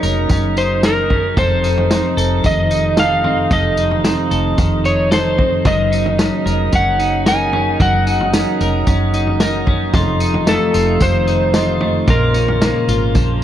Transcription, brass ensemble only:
0.00 1.32 C#3 medium
0.00 1.32 F#3 medium
0.00 1.32 A#3 medium
0.00 1.32 D#4 medium
1.38 5.62 C3 medium
1.38 5.62 F3 medium
1.38 5.62 A3 medium
1.38 5.62 D#4 medium
5.66 9.90 C#3 medium
5.66 9.91 F#3 medium
5.66 9.90 A#3 medium
5.66 12.05 D#4 medium
9.95 12.07 C3 medium
9.95 13.44 F3 medium
9.95 12.06 A3 medium
12.08 13.44 C#3 medium
12.08 13.44 A#3 medium
12.08 13.44 F4 medium

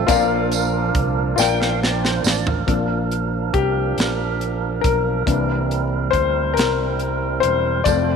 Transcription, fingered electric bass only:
0.09 0.91 A#1 medium
0.95 1.35 C2 medium
1.38 2.21 A#1 medium
2.24 2.64 A1 medium
2.68 3.50 A#1 medium
3.54 3.94 C2 medium
3.97 4.80 A#1 medium
4.84 5.24 B1 medium
5.27 6.09 C2 loud
6.13 6.57 D2 medium
6.57 7.39 C2 medium
7.43 7.83 E1 medium
7.86 8.15 F1 medium

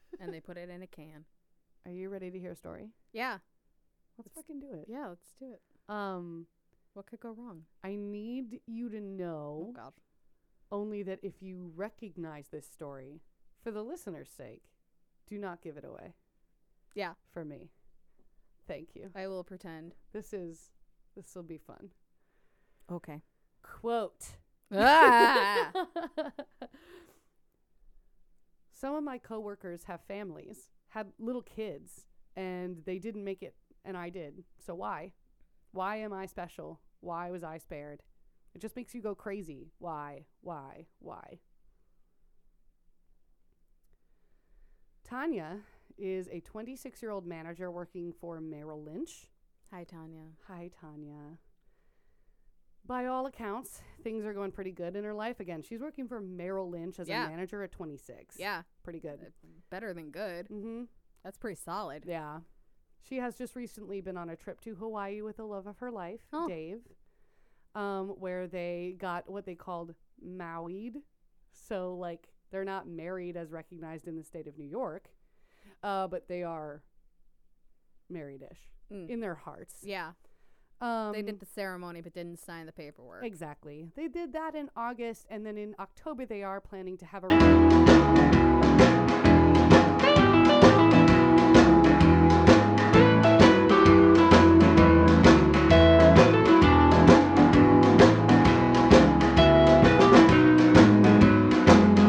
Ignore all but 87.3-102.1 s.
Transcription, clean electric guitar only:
87.40 87.83 E2 medium
87.40 87.84 B2 medium
87.86 88.13 E2 medium
87.86 88.13 C#3 medium
88.15 88.30 E2 medium
88.15 88.31 C#3 medium
88.32 88.75 E2 medium
88.32 88.75 B2 medium
88.79 89.05 E2 medium
88.79 89.05 C#3 medium
89.08 89.23 E2 medium
89.08 89.23 C#3 medium
89.24 89.67 E2 medium
89.24 89.67 B2 medium
89.71 89.97 E2 medium
89.71 89.97 C#3 medium
90.00 90.15 E2 medium
90.00 90.15 C#3 medium
90.17 90.60 E2 medium
90.17 90.60 B2 medium
90.63 90.89 E2 medium
90.63 90.89 C#3 medium
90.92 91.07 E2 medium
90.92 91.07 C#3 medium
91.09 91.52 E2 medium
91.09 91.52 B2 medium
91.56 91.82 E2 medium
91.56 91.82 C#3 medium
91.85 92.00 E2 medium
91.85 92.00 C#3 medium
92.02 92.44 E2 medium
92.02 92.44 B2 medium
92.47 92.74 E2 medium
92.47 92.74 C#3 medium
92.77 92.92 E2 medium
92.77 92.92 C#3 medium
92.94 93.36 A2 medium
92.94 93.36 E3 medium
93.40 93.66 A2 medium
93.40 93.66 F#3 medium
93.69 93.84 A2 medium
93.69 93.84 F#3 medium
93.85 94.28 A2 medium
93.85 94.28 E3 medium
94.31 94.58 A2 medium
94.31 94.58 F#3 medium
94.60 94.75 A2 medium
94.60 94.76 F#3 medium
94.77 95.20 A2 medium
94.77 95.20 E3 medium
95.24 95.50 A2 medium
95.24 95.50 F#3 medium
95.54 95.68 A2 medium
95.54 95.68 F#3 medium
95.70 96.12 A2 medium
95.70 96.13 E3 medium
96.15 96.42 A2 medium
96.15 96.42 F#3 medium
96.45 96.60 A2 medium
96.45 96.60 F#3 medium
96.61 97.04 E2 medium
96.61 97.04 B2 medium
97.07 97.33 E2 medium
97.07 97.34 C#3 medium
97.36 97.51 E2 medium
97.36 97.51 C#3 medium
97.53 97.96 E2 medium
97.53 97.96 B2 medium
97.98 98.25 E2 medium
97.98 98.25 C#3 loud
98.28 98.43 E2 medium
98.28 98.43 C#3 medium
98.46 98.88 E2 medium
98.46 98.88 B2 loud
98.90 99.17 E2 medium
98.90 99.17 C#3 medium
99.20 99.35 E2 medium
99.20 99.35 C#3 medium
99.37 99.80 E2 medium
99.37 99.80 B2 medium
99.83 100.09 E2 medium
99.83 100.10 C#3 medium
100.13 100.27 E2 medium
100.13 100.28 C#3 medium
100.29 100.72 B2 medium
100.29 100.72 F#3 medium
100.75 101.01 B2 medium
100.75 101.02 G#3 medium
101.04 101.19 B2 medium
101.04 101.19 G#3 medium
101.21 101.63 B2 medium
101.21 101.64 F#3 medium
101.66 101.93 B2 medium
101.66 101.93 G#3 medium
101.96 102.08 B2 medium
101.96 102.08 G#3 medium

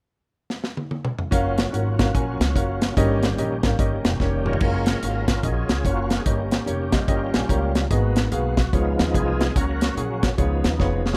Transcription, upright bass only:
1.32 1.67 F#1 medium
1.73 2.08 G#1 medium
2.15 2.37 A#1 medium
2.40 2.53 C#2 medium
2.56 2.91 F#1 medium
2.97 3.32 G1 loud
3.38 3.60 A#1 medium
3.64 3.77 G#1 medium
3.79 4.01 G1 medium
4.05 4.18 F1 medium
4.20 4.55 F1 medium
4.61 4.96 F#1 medium
5.03 5.38 G#1 medium
5.43 5.66 A#1 medium
5.69 5.82 C#2 medium
5.85 6.20 F#1 medium
6.26 6.61 G1 medium
6.67 7.02 F1 medium
7.08 7.30 G1 medium
7.34 7.47 A#1 medium
7.49 7.84 C#2 medium
7.91 8.26 G#1 loud
8.32 8.67 B1 medium
8.73 8.95 C#2 medium
9.00 9.12 D#2 medium
9.14 9.49 C2 medium
9.56 9.91 C#2 medium
9.97 10.32 A#1 medium
10.38 10.60 C#2 medium
10.65 10.78 D#2 medium
10.80 11.15 F1 medium

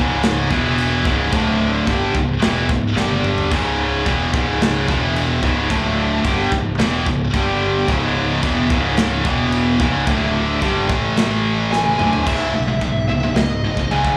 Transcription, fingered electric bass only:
0.00 0.46 C#1 loud
0.50 1.01 E1 loud
1.05 1.31 C#1 loud
1.32 1.83 D1 loud
1.87 2.12 G1 medium
2.15 2.40 C#1 medium
2.42 2.67 E1 loud
2.69 2.94 C#1 medium
2.96 3.47 G1 loud
3.51 4.02 C#1 medium
4.06 4.31 E1 medium
4.33 4.84 C#1 medium
4.88 5.39 E1 loud
5.43 5.68 C#1 loud
5.70 6.21 D1 loud
6.25 6.50 G1 medium
6.52 6.77 C#1 medium
6.78 7.04 E1 loud
7.06 7.32 C#1 medium
7.33 7.84 G1 loud
7.88 8.39 C#1 medium
8.43 8.69 E1 medium
8.70 9.21 C#1 medium
9.25 9.76 E1 loud
9.79 10.05 C#1 medium
10.07 10.58 D1 medium
10.62 10.88 G1 medium
10.89 11.95 A1 medium
12.00 12.25 D1 loud
12.26 12.50 C#1 medium
12.54 12.77 B1 medium
12.81 13.05 B1 medium
13.08 13.32 C#1 medium
13.36 13.59 C#1 medium
13.63 13.87 G#1 medium
13.91 14.15 C#2 medium

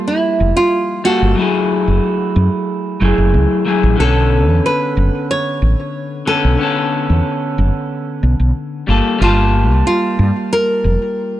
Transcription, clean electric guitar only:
0.00 1.02 F3 medium
0.00 1.00 G3 medium
0.00 1.01 A#3 medium
0.00 1.03 A4 medium
1.04 1.34 G3 medium
1.04 1.34 A#3 medium
1.04 1.35 F4 medium
1.04 1.35 A4 medium
1.35 2.97 F#3 medium
1.35 2.98 A3 medium
1.35 2.99 E4 medium
1.41 2.99 G#4 medium
3.00 3.62 F#3 medium
3.00 3.63 A3 medium
3.00 3.63 E4 medium
3.00 3.64 G#4 medium
3.65 3.95 F#3 medium
3.65 3.95 A3 medium
3.65 3.96 E4 medium
3.65 3.96 G#4 medium
3.96 6.22 D3 medium
3.96 6.23 B3 medium
3.96 6.24 C#4 medium
4.02 6.25 A4 medium
6.26 6.56 D3 medium
6.26 6.56 B3 medium
6.26 6.57 C#4 medium
6.26 6.57 A4 medium
6.57 8.83 D3 medium
6.57 8.84 B3 medium
6.57 8.85 C#4 medium
6.63 8.86 A4 medium
8.87 9.16 G3 medium
8.87 9.17 A#3 medium
8.87 9.17 F4 medium
8.87 9.18 A4 medium
9.18 11.39 G3 medium
9.18 11.39 A#3 medium
9.18 11.39 F4 medium
9.24 11.39 A5 medium

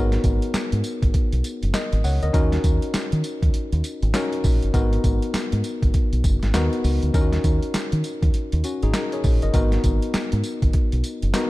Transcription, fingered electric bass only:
0.00 0.17 G#1 loud
0.24 0.38 G#1 loud
0.54 muted fingered electric bass stroke soft
0.73 0.81 G#2 medium
1.03 1.11 G#1 medium
1.14 muted fingered electric bass stroke medium
1.33 1.41 B1 medium
1.63 1.71 F#1 medium
1.93 2.01 G#1 loud
2.04 2.18 C#2 loud
2.23 2.31 D2 medium
2.34 2.57 D#2 medium
2.64 2.78 D#2 loud
2.94 muted fingered electric bass stroke medium
3.13 3.21 D#3 loud
3.43 3.51 D#2 medium
3.54 muted fingered electric bass stroke soft
3.73 3.81 D#2 medium
4.03 4.11 G#1 loud
4.44 4.58 A#1 loud
4.63 4.71 G1 medium
4.74 4.97 G#1 loud
5.04 5.18 G#1 loud
5.34 muted fingered electric bass stroke medium
5.53 5.61 G#2 medium
5.83 5.91 G#1 medium
6.13 6.21 B1 medium
6.24 6.38 F#1 loud
6.43 6.51 G#1 medium
6.54 6.68 D#2 loud
6.84 6.98 C#2 medium
7.03 7.11 D2 medium
7.14 7.37 D#2 loud
7.44 7.58 D#2 loud
7.75 muted fingered electric bass stroke soft
7.93 8.01 D#3 loud
8.23 8.31 D#2 medium
8.35 muted fingered electric bass stroke medium
8.53 8.61 D#2 loud
8.83 8.91 G#1 medium
9.24 9.38 A#1 loud
9.43 9.51 G1 medium
9.54 9.77 G#1 medium
9.84 9.98 G#1 loud
10.14 muted fingered electric bass stroke medium
10.33 10.41 G#2 loud
10.63 10.71 G#1 medium
10.74 muted fingered electric bass stroke medium
10.93 11.01 B1 medium
11.23 11.31 F#1 medium

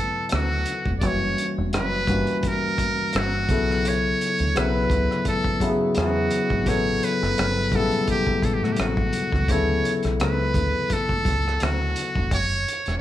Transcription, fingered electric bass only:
0.33 0.63 D2 medium
0.87 1.03 E1 medium
1.03 1.34 F#1 medium
1.58 1.74 E1 medium
1.74 2.05 F#1 medium
2.08 2.25 G1 medium
3.15 3.46 G1 medium
3.50 4.12 B1 medium
4.40 4.54 D2 medium
4.57 4.87 B1 medium
4.91 5.07 C#2 medium
5.97 6.28 E2 medium
6.51 6.65 G#1 medium
6.67 6.98 A1 medium
7.23 7.36 F#1 medium
7.39 7.69 G1 medium
7.73 7.90 A1 medium
8.44 8.60 A1 medium
8.63 8.77 A2 medium
8.79 9.10 A1 medium
9.33 9.47 C#2 medium
9.50 9.81 D2 medium
10.05 10.21 B1 medium
10.21 10.52 C#2 medium
10.55 10.72 D2 medium
11.26 11.57 C#2 medium
11.62 11.93 D2 medium
12.17 12.30 E1 medium
12.32 12.63 F#1 medium
12.87 13.00 E1 medium

